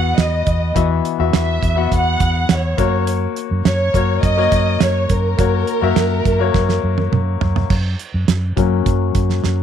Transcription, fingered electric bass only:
Already playing: E2
0.18 E2
0.47 E2
0.76 E2
1.19 E2
1.34 E2
1.62 E2
1.92 E2
2.20 E2
2.50 E2
2.78 F#2
3.51 F#2
3.65 F#2
3.94 F#2
4.23 F#2
4.52 F#2
4.81 F#2
5.10 F#2
5.39 F#2
5.82 F#2
5.96 F#2
6.25 F#2
6.54 F#2
6.84 F#2
7.12 F#2
7.41 F#2
7.70 F#2
8.14 F#2
8.28 F#2
8.57 F#2
8.86 F#2
9.15 F#2
9.45 F#2

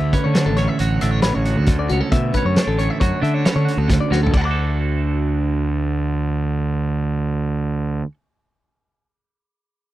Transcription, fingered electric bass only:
Already playing: D2
0.26 D3
0.46 A1
0.80 A1
1.02 A1
1.36 A1
1.57 D2
1.91 C#2
2.12 B2
2.45 F#2
2.67 A1
3.01 F#2
3.22 D3
3.56 D3
3.77 D2
4.11 D2
4.34 D2

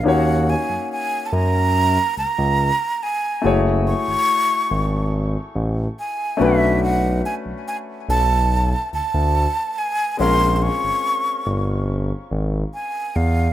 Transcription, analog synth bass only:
0.06 D#2
0.69 F#2
1.33 F#2
2.17 C#2
2.38 C#2
3.44 F#1
4.08 G#1
4.71 G#1
5.55 A1
6.40 B1
7.45 B1
8.09 B1
8.93 D2
9.14 D2
10.20 A#1
10.83 G1
11.47 G1
12.31 G#1
13.16 E2

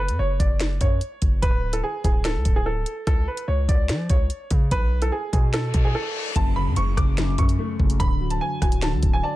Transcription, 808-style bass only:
Already playing: F#1
0.09 F#2
0.19 F#1
0.40 F#1
0.81 F#2
1.22 F#1
1.43 D1
2.04 D1
2.35 D2
2.45 D1
3.07 C#2
3.48 C#2
3.69 C#2
3.89 F3
4.10 C#2
4.51 C#3
4.71 B1
5.33 B2
5.74 B2
6.36 F#1
6.67 F#2
6.77 F#1
6.97 F#1
7.38 F#2
7.79 F#1
8.00 D1
8.62 D1
8.93 D2
9.03 D1

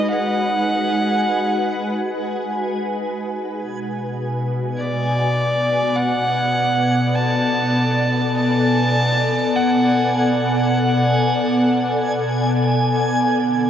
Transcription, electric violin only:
Already playing: D#5
0.09 F#5
4.78 D5
5.96 F#5
7.15 A5
8.37 A5
9.56 F#5
10.17 F#5

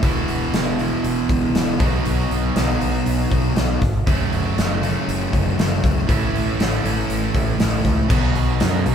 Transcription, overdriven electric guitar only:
0.02 E2 B2 E3 B3 E4 F#4
1.79 B2 F#3 B3 D#4 F#4
4.07 F#2 C#3 F#3 A3 C#4 F#4
6.07 A2 E3 A3 C#4 E4
8.08 B2 F#3 B3 D#4 F#4

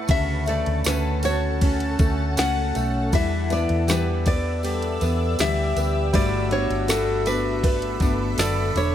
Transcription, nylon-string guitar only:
0.11 E5
0.49 D5
0.87 B4
1.25 C#5
2.39 F#5
3.15 E5
3.52 D5
3.90 B4
4.27 D5
5.41 E5
6.15 D5
6.52 C#5
6.89 A4
7.27 B4
8.40 D5
8.77 C#5

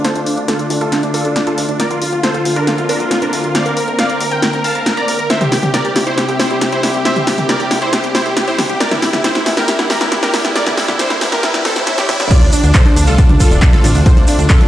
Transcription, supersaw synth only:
0.05 A4 C5
0.15 D4
0.26 D4
0.37 D4
0.48 F4 A4
0.59 D4
0.70 D4
0.81 F4 A4
0.92 D4
1.03 D4
1.14 F4 A4
1.25 D4
1.36 D4
1.47 F4 A4
1.58 D4
1.69 D4
1.80 A#4 D5
1.91 F4
2.02 F4
2.13 F4
2.23 A4 C5
2.34 F4
2.45 F4
2.56 D4 A#4
2.67 F4
2.78 F4
2.89 D4 A#4
3.00 F4
3.11 F4
3.22 D4 A#4
3.33 F4
3.44 F4
3.55 D5 F5
3.66 A#4
3.77 A#4
3.88 A#4
3.99 D5 F5
4.10 A#4
4.21 A#4
4.32 A#4 G5
4.43 A#4
4.53 A#4
4.64 F5 A5
4.75 A#4
4.86 A#4
4.97 D5 A#5
5.08 A#4
5.19 A#4
5.30 C5 E5
5.41 G4
5.52 G4
5.63 G4
5.74 A#4 D5
5.85 G4
5.96 G4
6.07 E4 C5
6.18 G4
6.29 G4
6.40 E4 C5
6.51 G4
6.62 G4
6.72 E4 C5
6.83 G4
6.94 G4
7.05 C5 E5
7.16 G4
7.27 G4
7.38 G4
7.49 A#4 D5
7.60 G4
7.71 G4
7.82 E4 C5
7.93 G4
8.04 G4
8.15 E4 C5
8.26 G4
8.37 G4
8.48 E4 C5
8.59 G4
8.69 G4
8.80 A#4 D5
8.91 E4
9.02 E4
9.13 E4
9.24 E4 C5
9.35 E4
9.46 E4
9.57 G4 A#4
9.68 E4
9.79 E4
9.90 G4 A#4
10.01 E4
10.12 E4
10.23 G4 A#4
10.34 E4
10.45 E4
10.56 A#4 D5
10.66 E4
10.77 E4
10.88 E4
10.99 E4 C5
11.10 E4
11.21 E4
11.32 G4 A#4
11.43 E4
11.54 E4
11.65 C4 A4
11.76 E4
11.87 E4
11.98 E4 G4
12.09 E4
12.20 E4
12.31 F4 D5
12.42 D4
12.53 D4
12.64 D4
12.75 A4 C5
12.85 D4
12.96 D4
13.07 F4 A4
13.18 D4
13.29 D4
13.40 F4 A4
13.51 D4
13.62 D4
13.73 F4 A4
13.84 D4
13.95 D4
14.06 A4 C5
14.17 D4
14.28 D4
14.39 D4
14.50 F4 A4
14.61 D4

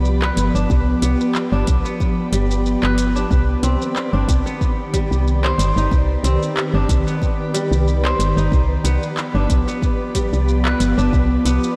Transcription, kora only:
Already playing: G3 B3 D4
0.22 B4
0.55 D4
1.02 B3
1.53 D4
1.85 B3
2.33 G3
2.83 B4
3.15 D4
3.63 C4
4.13 D4
4.46 B3
4.93 G3
5.44 C5
5.77 D#4
6.24 C4
6.74 D4
7.07 B3
7.54 G3
8.05 C5
8.37 D#4
8.84 B3
9.35 D4
9.68 B3
10.15 G3
10.65 B4
10.98 D4
11.46 B3

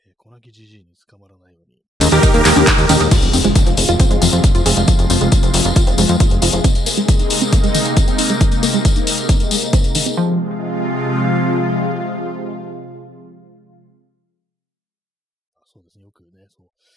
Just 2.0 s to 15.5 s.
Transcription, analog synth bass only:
2.01 D#2
2.12 D#2
2.34 D#2
2.45 D#2
2.56 D#2
2.78 D#2
2.89 D#2
3.00 D#2
3.22 F1
3.33 F1
3.44 F1
3.66 F1
3.77 F1
3.89 F1
4.11 F1
4.22 F1
4.33 F2
4.55 F1
4.66 F1
4.77 F1
4.99 F1
5.10 F1
5.21 F1
5.43 F1
5.54 F1
5.65 F1
5.87 F1
5.98 F1
6.09 F2
6.31 F1
6.42 F1
6.53 F1

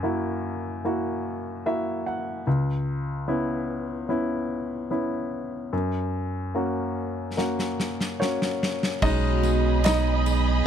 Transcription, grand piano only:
Already playing: F#2
0.03 A#3 E4 F#4
0.85 A#3 E4 F#4
1.66 A#3 E4 F#4 E5
2.06 F#5
2.47 C#2
3.28 B3 C#4 E4
4.09 B3 C#4 E4
4.91 B3 C#4 E4
5.73 F#2
6.55 A#3 C#4 F#4
7.37 A#3 C#4 F#4
8.20 A#3 C#4 F#4 C#5
9.02 G#3 C#4 D#4 D#5
9.85 D#4 D#5

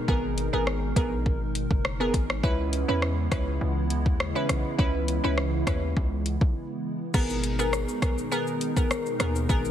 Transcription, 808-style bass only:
0.08 G#1
0.53 G#1
0.96 A#1
1.26 G#1
1.71 F#1
2.14 G#1
2.44 C#2
2.88 E2
3.32 C#2
3.61 C#2
4.06 D#2
4.50 B1
4.79 C#2
5.24 C#2
5.67 D#2
5.97 C#2
6.41 B1
7.14 G#1
8.02 B1
9.20 D#2
9.49 G#1

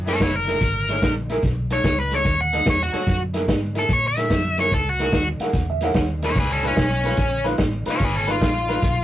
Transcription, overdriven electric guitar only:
0.08 C#4 A4
0.23 E4 C#5
0.36 A#4
1.73 C#5
2.00 B4
2.14 C#5
2.41 F#5
2.70 C#5
2.83 F#4
3.79 A4
3.93 C#5
4.08 E5
4.60 C#5
4.74 A4
4.89 F#4
6.25 E4 C#5
6.39 G#4 B4
6.52 C#4 A4
6.67 C#4
7.90 F4 C#5
8.04 G#4 B4
8.15 C#4 A4
8.31 F4

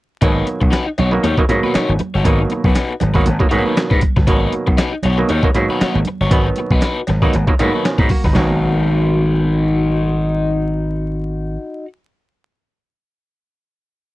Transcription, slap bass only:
0.22 G#1
0.62 B1
0.99 B1
1.23 D#2
1.49 G#2
1.75 muted slap bass stroke
1.89 G#1
2.15 G1
2.25 G#1
2.64 B1
3.02 G#1
3.27 G#1
3.52 G#2
3.91 G#2
4.17 G1
4.28 G#1
4.67 B1
5.05 B1
5.30 D#2
5.55 G#2
5.81 muted slap bass stroke
5.95 G#1
6.21 G1
6.31 G#1
6.71 B1
7.09 G#1
7.35 G#1
7.60 G#2
7.99 G#2
8.24 G1
8.36 G#1

